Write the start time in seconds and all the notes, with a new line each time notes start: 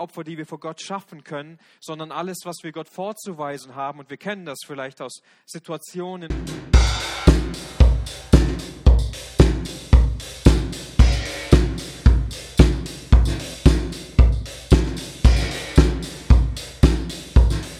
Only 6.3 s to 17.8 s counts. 6.47 snare, closed hi-hat
6.73 kick, crash, tambourine
6.87 tambourine
7.00 open hi-hat
7.27 kick, snare, tambourine
7.54 open hi-hat, tambourine
7.68 tambourine
7.80 kick, tambourine
8.06 open hi-hat, tambourine
8.33 kick, snare, tambourine
8.46 snare, tambourine
8.59 open hi-hat, tambourine
8.86 kick, tambourine
8.99 tambourine
9.13 open hi-hat
9.39 kick, snare, tambourine
9.65 open hi-hat, tambourine
9.79 tambourine
9.93 kick, tambourine
10.20 open hi-hat
10.45 kick, snare, tambourine
10.59 tambourine
10.72 open hi-hat, tambourine
10.99 kick, tambourine, crash
11.12 tambourine
11.25 open hi-hat
11.52 kick, snare, tambourine
11.78 open hi-hat, tambourine
11.91 tambourine
12.05 kick, tambourine
12.31 open hi-hat, tambourine
12.58 kick, snare, tambourine
12.72 tambourine
12.86 open hi-hat, tambourine
13.12 kick
13.25 snare, tambourine
13.39 open hi-hat, tambourine
13.53 tambourine
13.66 kick, snare, tambourine
13.79 tambourine
13.92 open hi-hat, tambourine
14.18 kick, tambourine
14.32 tambourine
14.46 open hi-hat
14.58 tambourine
14.71 kick, snare, tambourine
14.84 snare, tambourine
14.97 open hi-hat, tambourine
15.24 kick, tambourine, crash
15.36 snare, tambourine
15.51 open hi-hat
15.76 kick, snare, tambourine
16.02 open hi-hat, tambourine
16.16 tambourine
16.30 kick, tambourine
16.56 open hi-hat, tambourine
16.83 kick, snare, tambourine
16.97 tambourine
17.10 open hi-hat, tambourine
17.36 kick, tambourine
17.50 snare, tambourine
17.63 open hi-hat